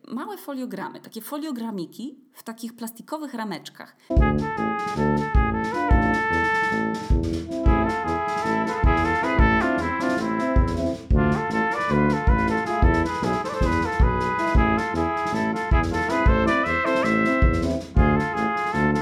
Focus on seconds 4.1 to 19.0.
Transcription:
4.17 D2 G#4, kick
4.37 snare
4.41 A4
4.56 A1 G#4, snare
4.78 snare
4.86 snare
4.95 D2 A4, snare
5.16 A4, snare
5.34 A1 G#4, kick
5.53 A4
5.63 snare
5.72 D4 F4 B4, snare
5.89 A1 A4, kick
6.01 snare
6.13 snare
6.30 E2, snare
6.43 snare
6.53 snare
6.62 snare
6.71 A1, snare
6.93 snare
7.01 snare
7.10 E2, kick
7.22 snare
7.32 snare
7.47 C4 E4, snare
7.65 A1 E4 G#4, kick
7.84 F4 A4, snare
8.04 E2 E4 G#4, snare
8.27 snare
8.36 snare
8.43 A1 A4, snare
8.47 E4
8.65 F4 A4 B4, snare
8.73 F4 G#4 A4
8.82 E2 E4 G#4, kick
8.96 snare
9.03 F4 A4, snare
9.14 snare
9.21 C4 E4 G#4 B4, snare
9.37 A1 E4 A4, kick
9.59 C4 D4 E4 F4, snare
9.77 E2 C4, snare
9.82 E4
9.99 C4 D4 E4 F4, snare
10.08 snare
10.16 A1 C4, snare
10.22 E4
10.38 C4 E4, snare
10.55 E2, kick
10.66 snare
10.75 C4 E4, snare
10.85 snare
10.93 snare
11.11 D2, kick
11.16 D4 F4
11.31 snare
11.35 F4 A4
11.49 A1 A4, snare
11.54 F4
11.70 D5, snare
11.76 B4, snare
11.88 D2 B4, snare
11.95 F4
12.09 snare
12.13 F4 A4
12.27 A1 B4, kick
12.34 F4, snare
12.47 A4, snare
12.54 F4, snare
12.65 A3 F4 G#4, snare
12.70 E4
12.82 E2 A4, kick
12.87 E4
12.93 snare
13.04 G#4 B4, snare
13.13 snare
13.22 B1 E4 G#4, snare
13.32 snare
13.44 A4 B4 C5, snare
13.50 A4 D5, snare
13.54 C5
13.61 E2 G#4, kick, snare
13.66 B4
13.71 snare
13.81 F4, snare
13.86 A4
13.91 snare
14.00 B1 G#4 B4, kick
14.19 snare
14.38 G#3 E4, snare
14.46 snare
14.55 A1 E4 G#4, kick
14.77 F4 A4, snare
14.94 E2 E4 G#4, snare
15.16 snare
15.25 snare
15.32 A1 E4 A4, snare
15.53 F4 A4, snare
15.71 E2 E4 G#4, kick
15.82 snare
15.91 F4 A4, snare
16.01 snare
16.07 C4 E4 G#4 B4, snare
16.26 A1 A4 C5, kick
16.46 C4 E4 B4 D5, snare
16.64 E2 C5 E5, snare
16.85 C4 E4 A4 C5, snare
16.95 snare
17.02 A1 C5 E5, snare
17.24 C4 E4, snare
17.42 E2, kick
17.53 snare
17.61 C4 E4, snare
17.69 snare
17.79 snare
17.96 D2 F4 G#4, kick
18.16 F4 A4, snare
18.34 A1 F4 G#4, snare
18.56 snare
18.65 snare
18.72 D2 F4 A4, snare
18.93 F4 A4, snare

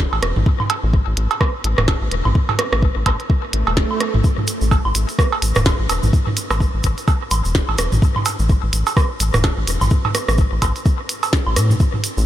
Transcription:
0.13 A1, cowbell
0.23 E1, cross-stick, closed hi-hat
0.36 A1, mid tom
0.46 kick
0.60 mid tom, low woodblock
0.70 closed hi-hat, cowbell
0.84 A1
0.93 kick
1.07 A1
1.17 A1, closed hi-hat
1.31 closed hi-hat, cowbell
1.41 kick, cross-stick, low woodblock
1.64 A1, closed hi-hat
1.78 E1, cross-stick, mid tom
1.88 kick, snare, cowbell
2.02 A1
2.11 E1, closed hi-hat
2.25 A1, mid tom, low woodblock
2.35 kick
2.49 mid tom, cowbell
2.59 cross-stick, closed hi-hat
2.73 A1, cross-stick
2.82 kick
2.96 A1
3.06 A1, kick, closed hi-hat, cowbell, low woodblock
3.20 closed hi-hat
3.30 kick, swell
3.53 A1, closed hi-hat
3.67 E1, cowbell
3.77 kick, snare
3.91 low woodblock
4.00 cross-stick, closed hi-hat
4.14 A1, mid tom
4.24 kick, shaker
4.38 mid tom
4.47 closed hi-hat, shaker
4.61 A1, shaker
4.71 kick, cowbell, shaker
4.85 A1, low woodblock
4.95 A1, closed hi-hat, shaker
5.09 closed hi-hat, shaker
5.19 kick, cross-stick, shaker
5.32 cowbell
5.42 A1, closed hi-hat, shaker
5.55 E1, cross-stick, mid tom, shaker
5.65 kick, snare, low woodblock, shaker
5.80 A1
5.89 E1, closed hi-hat, cowbell, shaker
6.03 A1, mid tom, shaker
6.13 kick, shaker
6.27 mid tom
6.37 closed hi-hat, shaker
6.50 A1, cross-stick, cowbell, low woodblock, shaker
6.60 kick, shaker
6.74 A1
6.83 A1, kick, closed hi-hat, shaker
6.98 closed hi-hat, shaker
7.08 kick, cowbell, shaker
7.31 A1, closed hi-hat, low woodblock, shaker
7.45 E1, shaker
7.55 kick, snare, shaker
7.69 A1, cowbell
7.78 E1, cross-stick, closed hi-hat, shaker
7.92 A1, mid tom, shaker
8.02 kick, shaker
8.16 mid tom, low woodblock
8.25 closed hi-hat, cowbell, shaker
8.39 A1, shaker
8.49 kick, shaker
8.63 A1
8.73 A1, closed hi-hat, shaker
8.87 closed hi-hat, cowbell, shaker
8.97 kick, cross-stick, low woodblock, shaker
9.20 A1, closed hi-hat, shaker
9.34 E1, cross-stick, mid tom, shaker
9.44 kick, snare, cowbell, shaker
9.58 A1
9.67 E1, closed hi-hat, shaker
9.81 A1, mid tom, low woodblock, shaker
9.90 kick, shaker
10.05 mid tom, cowbell
10.15 cross-stick, closed hi-hat, shaker
10.28 A1, cross-stick, shaker
10.38 kick, shaker
10.52 A1
10.62 A1, kick, closed hi-hat, cowbell, low woodblock, shaker
10.76 closed hi-hat, shaker
10.85 kick, shaker
11.09 closed hi-hat, shaker
11.23 closed hi-hat, cowbell, shaker
11.33 kick, snare, shaker
11.47 A1, low woodblock
11.56 A2, cross-stick, closed hi-hat, shaker
11.70 mid tom, shaker
11.80 kick, shaker
11.94 mid tom
12.04 closed hi-hat, shaker
12.17 A1, shaker

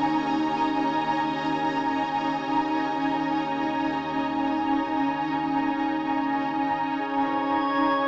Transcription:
Already playing: D#2 C#4 D#4 G#5 A#5
6.98 D#2 G#4 C#5
7.25 C5
7.53 A#4

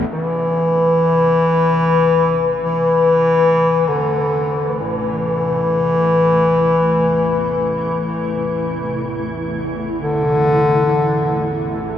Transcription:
Already playing: E2 C3 G3 D4 A4
0.11 A1 E2 E3
2.05 A3
2.64 E3
3.88 D3
4.30 E4
4.81 A2
5.12 E3
10.01 C3 D3
11.55 D4
11.65 G3

